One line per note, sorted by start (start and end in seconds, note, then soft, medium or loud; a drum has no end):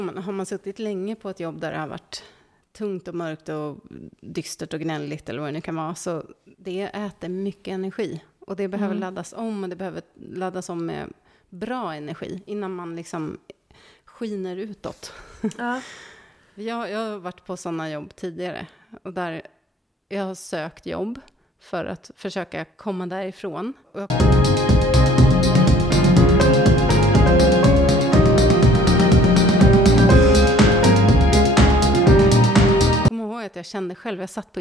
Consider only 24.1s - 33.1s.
24.10 24.42 D#3 medium
24.10 24.40 D#4 medium
24.10 26.13 G#5 medium
24.20 24.40 C2 loud
24.20 24.91 C4 medium
24.20 24.91 D#4 medium
24.20 30.06 F4 medium
24.20 24.91 F4 medium
24.20 24.91 G#4 loud
24.20 26.15 C5 medium
24.20 26.15 D#5 medium
24.20 kick loud
24.20 closed hi-hat medium
24.20 mid tom medium
24.20 tambourine soft
24.20 high conga medium
24.32 closed hi-hat soft
24.32 tambourine soft
24.44 24.55 G1 medium
24.44 closed hi-hat medium
24.44 tambourine medium
24.57 closed hi-hat soft
24.57 tambourine soft
24.69 24.79 C2 medium
24.69 kick loud
24.69 closed hi-hat medium
24.69 tambourine soft
24.81 closed hi-hat soft
24.81 tambourine soft
24.94 25.04 C2 medium
24.94 26.14 C4 medium
24.94 26.14 D#4 medium
24.94 26.14 F4 medium
24.94 26.14 G#4 medium
24.94 closed hi-hat medium
24.94 mid tom medium
24.94 tambourine medium
25.06 closed hi-hat soft
25.06 tambourine soft
25.18 25.28 C2 medium
25.18 kick loud
25.18 closed hi-hat medium
25.18 mid tom medium
25.18 tambourine soft
25.31 closed hi-hat soft
25.31 tambourine soft
25.31 high conga medium
25.43 25.53 C2 medium
25.43 tambourine medium
25.55 closed hi-hat soft
25.55 mid tom medium
25.55 tambourine soft
25.55 high conga medium
25.67 25.77 G1 medium
25.67 kick loud
25.67 closed hi-hat medium
25.67 tambourine soft
25.80 closed hi-hat soft
25.80 tambourine soft
25.90 26.12 G1 medium
25.90 26.38 F3 medium
25.90 26.42 F4 medium
25.90 closed hi-hat medium
25.90 mid tom medium
25.90 tambourine medium
26.04 closed hi-hat soft
26.04 tambourine soft
26.04 high conga medium
26.16 26.37 C#2 loud
26.16 26.87 C#3 medium
26.16 26.87 G#3 medium
26.16 26.87 F4 medium
26.16 26.87 G#4 loud
26.16 28.11 G#4 medium
26.16 28.11 F5 medium
26.16 28.11 G#5 medium
26.16 kick loud
26.16 closed hi-hat medium
26.16 mid tom medium
26.16 tambourine soft
26.16 high conga medium
26.29 closed hi-hat soft
26.29 tambourine soft
26.40 26.51 C#2 medium
26.40 26.87 C4 medium
26.40 26.91 C5 loud
26.40 closed hi-hat medium
26.40 mid tom medium
26.40 tambourine medium
26.54 closed hi-hat soft
26.54 tambourine soft
26.66 26.86 G#1 medium
26.66 kick loud
26.66 closed hi-hat medium
26.66 mid tom medium
26.66 tambourine soft
26.78 closed hi-hat soft
26.78 tambourine soft
26.89 27.10 G#1 loud
26.89 28.10 C#3 medium
26.89 28.10 G#3 medium
26.89 27.14 A#3 medium
26.89 28.10 F4 medium
26.89 28.10 G#4 medium
26.89 27.15 A#4 medium
26.89 closed hi-hat medium
26.89 mid tom medium
26.89 tambourine medium
27.03 closed hi-hat soft
27.03 tambourine soft
27.14 27.35 C#2 medium
27.14 27.27 G#3 medium
27.14 27.27 G#4 loud
27.14 kick loud
27.14 closed hi-hat medium
27.14 mid tom medium
27.14 tambourine soft
27.26 27.62 C4 medium
27.26 27.65 C5 loud
27.26 closed hi-hat soft
27.26 tambourine soft
27.26 high conga medium
27.40 27.50 C#2 medium
27.40 mid tom medium
27.40 tambourine medium
27.52 closed hi-hat soft
27.52 tambourine soft
27.52 high conga medium
27.63 27.84 C#2 medium
27.63 28.10 C#4 medium
27.63 28.14 C#5 loud
27.63 kick loud
27.63 closed hi-hat medium
27.63 mid tom medium
27.63 tambourine soft
27.76 closed hi-hat soft
27.76 tambourine soft
27.89 27.99 C#2 medium
27.89 closed hi-hat medium
27.89 mid tom medium
27.89 tambourine medium
28.01 closed hi-hat soft
28.01 tambourine soft
28.12 28.34 D#1 medium
28.12 28.84 A#3 loud
28.12 28.84 D#4 medium
28.12 29.57 D#4 medium
28.12 28.84 F4 medium
28.12 28.84 G4 loud
28.12 30.08 A#4 medium
28.12 29.56 D#5 loud
28.12 30.08 D#5 medium
28.12 30.08 G5 medium
28.12 kick loud
28.12 closed hi-hat medium
28.12 mid tom medium
28.12 tambourine soft
28.12 high conga medium
28.26 closed hi-hat soft
28.26 mid tom medium
28.26 tambourine soft
28.38 28.48 A#1 medium
28.38 closed hi-hat medium
28.38 mid tom medium
28.38 tambourine medium
28.50 closed hi-hat soft
28.50 mid tom medium
28.50 tambourine soft
28.63 28.73 D#1 medium
28.63 kick loud
28.63 closed hi-hat medium
28.63 mid tom medium
28.63 tambourine soft
28.75 closed hi-hat soft
28.75 mid tom medium
28.75 tambourine soft
28.87 28.97 D#1 medium
28.87 30.07 A#3 medium
28.87 30.07 D#4 medium
28.87 30.07 F4 medium
28.87 30.07 G4 medium
28.87 closed hi-hat medium
28.87 mid tom medium
28.87 tambourine medium
29.00 closed hi-hat soft
29.00 mid tom medium
29.00 tambourine soft
29.12 29.22 D#1 medium
29.12 kick loud
29.12 closed hi-hat medium
29.12 mid tom loud
29.12 tambourine soft
29.24 closed hi-hat soft
29.24 mid tom medium
29.24 tambourine soft
29.24 high conga medium
29.36 29.46 D#1 loud
29.36 mid tom loud
29.36 tambourine medium
29.49 closed hi-hat soft
29.49 mid tom medium
29.49 tambourine soft
29.49 high conga medium
29.59 29.71 A#1 medium
29.59 29.96 G3 medium
29.59 29.95 G4 medium
29.59 kick loud
29.59 closed hi-hat medium
29.59 mid tom loud
29.59 tambourine soft
29.73 closed hi-hat soft
29.73 mid tom medium
29.73 tambourine soft
29.85 30.06 A#1 loud
29.85 closed hi-hat medium
29.85 mid tom loud
29.85 tambourine medium
29.97 30.04 G3 medium
29.97 30.02 G4 medium
29.97 closed hi-hat soft
29.97 mid tom medium
29.97 tambourine soft
29.97 high conga medium
30.09 30.30 C#2 loud
30.09 30.81 C#3 medium
30.09 30.81 G#3 loud
30.09 30.80 C4 medium
30.09 30.81 F4 medium
30.09 32.05 F4 medium
30.09 30.81 G#4 loud
30.09 32.05 G#4 medium
30.09 30.86 C5 loud
30.09 32.05 F5 medium
30.09 32.05 G#5 medium
30.09 kick loud
30.09 closed hi-hat medium
30.09 tambourine soft
30.09 crash loud
30.23 closed hi-hat soft
30.23 tambourine soft
30.35 30.45 C#2 medium
30.35 closed hi-hat loud
30.35 tambourine medium
30.47 closed hi-hat medium
30.47 tambourine soft
30.59 30.80 G#1 medium
30.59 kick loud
30.59 snare loud
30.59 clap medium
30.59 closed hi-hat medium
30.59 tambourine soft
30.72 closed hi-hat soft
30.72 tambourine soft
30.83 31.04 G#1 loud
30.83 32.04 G#3 medium
30.83 31.30 A#3 medium
30.83 32.04 C#4 medium
30.83 32.04 F4 medium
30.83 32.04 G#4 medium
30.83 31.29 A#4 loud
30.83 closed hi-hat loud
30.83 tambourine medium
30.83 high conga medium
30.96 closed hi-hat medium
30.96 tambourine soft
31.08 31.29 C#2 medium
31.08 kick loud
31.08 closed hi-hat medium
31.08 tambourine soft
31.08 high conga medium
31.21 closed hi-hat soft
31.21 tambourine soft
31.32 31.43 C#2 medium
31.32 31.40 G#3 medium
31.32 31.38 G#4 medium
31.32 closed hi-hat loud
31.32 tambourine medium
31.45 closed hi-hat medium
31.45 tambourine soft
31.57 31.78 C#2 medium
31.57 31.93 G#3 medium
31.57 31.95 G#4 medium
31.57 kick loud
31.57 snare loud
31.57 clap loud
31.57 closed hi-hat medium
31.57 tambourine soft
31.70 closed hi-hat soft
31.70 tambourine soft
31.82 31.92 C#2 medium
31.82 closed hi-hat loud
31.82 tambourine medium
31.93 32.07 F3 medium
31.93 32.07 F4 medium
31.93 closed hi-hat medium
31.93 tambourine soft
32.05 32.27 D#1 loud
32.05 32.78 G3 loud
32.05 33.02 G3 medium
32.05 32.78 A#3 medium
32.05 32.78 D#4 medium
32.05 33.00 G4 medium
32.05 32.78 G4 loud
32.05 33.08 G4 medium
32.05 33.08 A#4 medium
32.05 33.08 D#5 medium
32.05 33.08 A#5 medium
32.05 kick loud
32.05 closed hi-hat medium
32.05 tambourine soft
32.19 snare soft
32.19 closed hi-hat soft
32.19 tambourine soft
32.31 32.42 A#1 medium
32.31 closed hi-hat loud
32.31 tambourine medium
32.44 closed hi-hat medium
32.44 tambourine soft
32.56 32.66 D#1 medium
32.56 kick loud
32.56 snare loud
32.56 clap medium
32.56 closed hi-hat medium
32.56 tambourine soft
32.69 closed hi-hat soft
32.69 tambourine soft
32.80 32.91 D#1 medium
32.80 33.08 G3 medium
32.80 33.08 A#3 medium
32.80 33.08 D#4 medium
32.80 33.08 G4 medium
32.80 closed hi-hat medium
32.80 tambourine medium
32.93 closed hi-hat medium
32.93 tambourine soft
33.05 kick loud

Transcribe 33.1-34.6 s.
kommer ihåg att jag kände själv, jag satt på